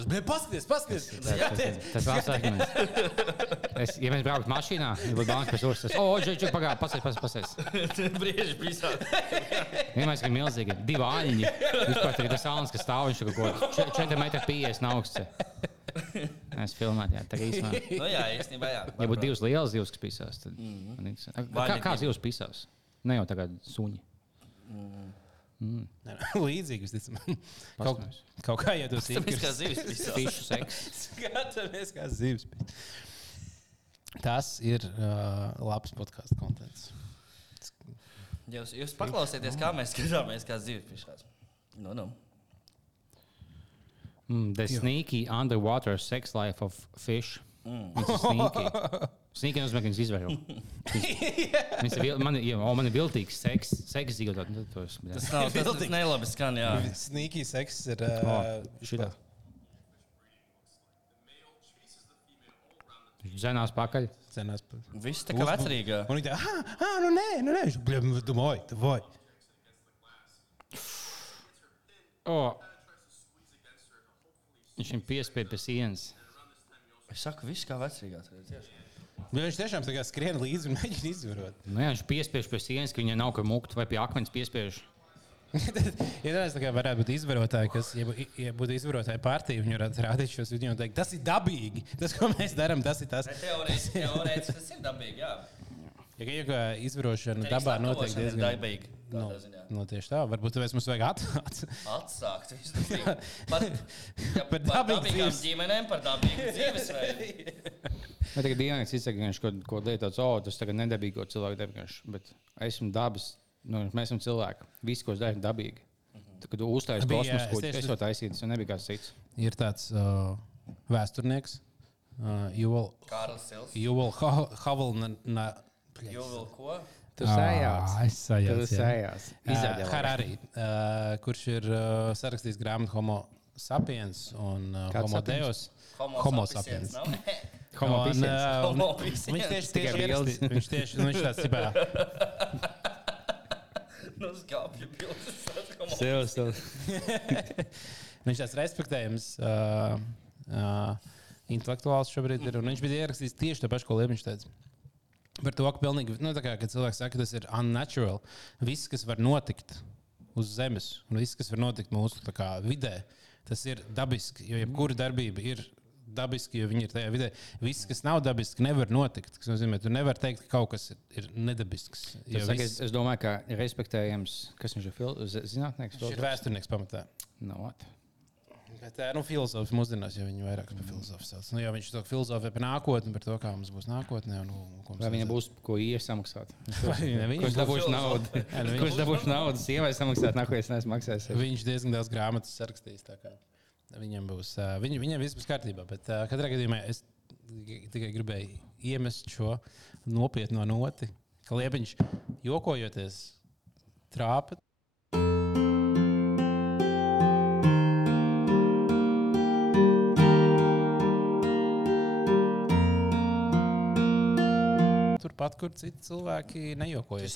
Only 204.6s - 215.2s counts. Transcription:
205.13 207.65 F2 medium
205.13 207.60 A4 soft
205.55 206.38 C4 soft
205.95 207.19 F3 soft
206.38 207.60 C4 soft
206.80 209.34 G4 soft
207.20 207.64 F3 soft
207.63 210.11 D#3 medium
207.63 210.12 C5 soft
208.06 208.89 A#3 soft
208.47 209.73 G3 soft
208.89 210.17 A#3 soft
209.34 210.13 G4 soft
209.74 210.11 G3 soft
210.16 212.64 D#3 medium
210.16 210.98 G3 soft
210.16 210.58 A#3 soft
210.16 211.84 G4 soft
210.16 212.66 A#4 medium
210.58 211.42 A#3 soft
211.00 212.25 G3 soft
211.43 213.10 A#3 soft
211.86 212.65 G4 soft
212.27 212.64 G3 soft
212.69 215.17 F2 medium
212.69 215.17 A#4 medium
213.12 213.95 A#3 soft
213.52 214.77 F3 medium
213.96 215.17 A#3 soft
214.37 215.16 F4 soft
214.78 215.17 F3 soft

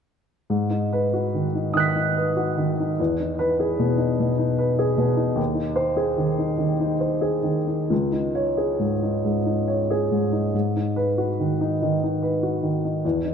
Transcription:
0.50 1.71 G#2 soft
0.70 1.04 D#4 soft
0.93 1.26 B4 soft
1.14 1.46 F#4 soft
1.34 1.67 D#3 soft
1.55 1.88 D#4 soft
1.74 2.08 D#3 soft
1.74 2.94 D#6 soft
1.74 2.96 F#6 soft
1.80 2.97 B6 soft
1.96 2.29 D#4 soft
2.16 2.49 B4 soft
2.37 2.70 F#4 soft
2.58 2.90 D#3 soft
2.80 3.00 D#4 soft
3.00 4.16 E2 soft
3.20 3.52 D#4 soft
3.39 3.71 B4 soft
3.60 3.91 G#4 soft
3.79 4.11 B2 soft
3.98 4.31 D#4 soft
4.20 4.52 B2 soft
4.38 4.71 D#4 soft
4.59 4.91 B4 soft
4.79 5.11 G#4 soft
4.98 5.30 B2 soft
5.17 5.37 D#4 soft
5.35 6.55 D#2 soft
5.55 5.88 D#4 soft
5.76 6.09 C5 soft
5.97 6.30 G#4 soft
6.18 6.51 D#3 soft
6.39 6.72 D#4 soft
6.58 6.93 D#3 soft
6.80 7.15 D#4 soft
7.00 7.36 C5 soft
7.21 7.58 G#4 soft
7.43 7.80 D#3 soft
7.67 7.90 D#4 soft
7.90 9.19 C#2 soft
8.12 8.48 D#4 soft
8.35 8.70 C#5 soft
8.57 8.92 G#4 soft
8.79 9.14 G#2 soft
9.03 9.37 D#4 soft
9.25 9.59 G#2 soft
9.46 9.80 D#4 soft
9.68 10.02 C#5 soft
9.90 10.25 G#4 soft
10.11 10.46 G#2 soft
10.32 10.54 D#4 soft
10.54 11.76 G#2 soft
10.76 11.09 D#4 soft
10.96 11.30 B4 soft
11.18 11.51 F#4 soft
11.40 11.73 D#3 soft
11.61 11.93 D#4 soft
11.82 12.14 D#3 soft
12.03 12.35 D#4 soft
12.23 12.55 B4 soft
12.43 12.76 F#4 soft
12.63 12.96 D#3 soft
12.85 13.04 D#4 soft
13.05 13.34 E2 soft
13.25 13.34 D#4 soft

